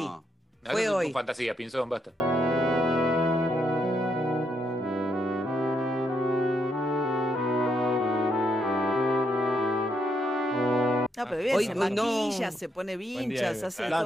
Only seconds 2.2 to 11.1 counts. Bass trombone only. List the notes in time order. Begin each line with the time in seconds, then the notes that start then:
Already playing: E2
3.50 B2
4.81 G2
5.46 C3
6.73 D3
7.05 C3
7.37 B2
8.00 A2
8.63 G2
8.95 C3
9.26 B2
9.58 A2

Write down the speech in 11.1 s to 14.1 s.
No, pero bien, Hoy- se hoy no- maquilla, se pone vinchas, hace Claro.